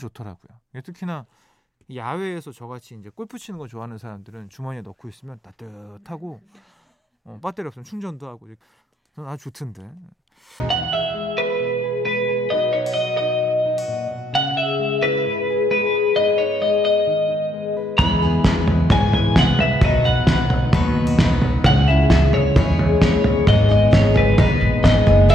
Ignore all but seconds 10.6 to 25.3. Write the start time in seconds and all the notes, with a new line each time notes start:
Already playing: G#3 B3 D#4 G#4
10.70 E3 F#5
10.93 G#4 E5
11.14 G#3
11.38 B3 B4
11.60 B2
11.84 G#4
12.05 G#3 B4
12.29 G#4
12.50 B2 F#3 D#4 F#4 D#5
12.54 B4
12.73 D#4 C#5
12.86 F#4
12.94 F#3 D#5
13.17 D#4 D#5
13.42 F#3
13.66 D#4
13.78 F#4
13.88 A#2
14.11 B2
14.33 C#3 F#5
14.57 G#4 E5
14.79 G#3
15.03 E4 B4
15.26 G#2
15.50 G#4
15.71 G#3 B4
15.94 G#4
16.16 G#2 G#3 B3 D#4 B4 D#5
16.38 D#4 C#5
16.62 G#3 D#5
16.84 B3 D#5
17.07 D#3
17.31 D#4
17.54 G#3
17.77 B4
17.98 E2 E3 G#3 B3 E4 G#4 B4 B5, kick, floor tom
18.22 B3 E4 G#4
18.44 E2 G#3 B3 E4 G#4, kick, snare
18.68 B3, floor tom
18.90 G#2 B2 E3 G#3 B3 E4 G#4 G#5, kick, floor tom
19.13 G#4 G#5, floor tom
19.36 C2 G#3 B3 E4 G#4 F#5, kick, snare
19.59 B4 E5, floor tom
19.81 B1 B2 D#3 F#3 B3 D#4 B4 D#5, kick, floor tom
20.04 F#3 B3 D#4 F#4 B4 F#5
20.27 B1 F#3 B3 D#4 B4, kick, snare
20.50 D#4, floor tom
20.71 D#2 B2 D#3 F#3 B3 D#4 B4, kick, floor tom
20.95 D#4
21.07 F#4
21.18 B1 F#3 B3 D#4 B4, kick, snare
21.41 B4, floor tom
21.63 C#2 C#3 G#3 C#4 E4 F#5, kick, floor tom
21.67 G#4
21.87 C#4 E4 G#4 E5
22.10 C#2 G#3 C#4 E4, kick, snare
22.14 G#4
22.33 E4 C#5, floor tom
22.56 E2 C#3 G#3 C#4 E4 G#4, kick, floor tom
22.79 G#4, floor tom
23.02 D#2 G#3 C#4 E4 G#4 C#5, kick, snare
23.24 G#4, floor tom
23.47 G#1 G#2 D#3 G#3 B3 D#4 G#4 B4 D#5, kick, floor tom
23.69 G#3 B3 D#4 G#4 D#5
23.91 G#1 G#3 B3 D#4 G#4 C#5, kick, snare
24.14 G#3 B3 D#4 G#4 B4, floor tom
24.38 B1 G#2 D#3 G#3 B3 D#4 G#4, kick, floor tom
24.61 A#1 D#4
24.84 G#1 G#3 B3 D#4 G#4 D#5, kick, snare
25.07 F#1 G#3 B3 D#4 G#4 B4, floor tom
25.29 E3 G#3 B3 E4 G#4 E5